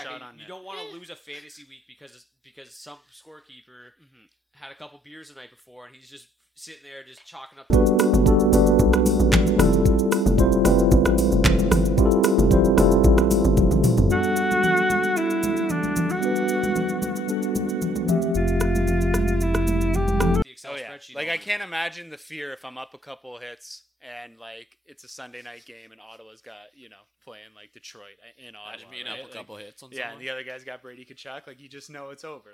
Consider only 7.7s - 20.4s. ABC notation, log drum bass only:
X:1
M:4/4
L:1/16
Q:1/4=113
K:G
V:1 name="Log drum bass" clef=bass
z3 G,,,3 G,,,2 B,,,3 A,,,3 =F,,,2 | z3 =F,,,3 F,,,2 G,,, A,,,2 F,,, F,,,2 G,,,2 | z3 =F,,,3 F,,,2 A,,,3 G,,, F,,, A,,, z G,,, | z16 |
z16 | z16 |]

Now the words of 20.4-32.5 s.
the Excel Oh yeah, spreadsheet. like I can't imagine the fear if I'm up a couple hits and like it's a Sunday night game and Ottawa's got you know playing like Detroit in Ottawa. Imagine being right? up a Like, couple hits on Yeah, someone. and the other guy's got Brady Tkachuk. Like you just know it's over.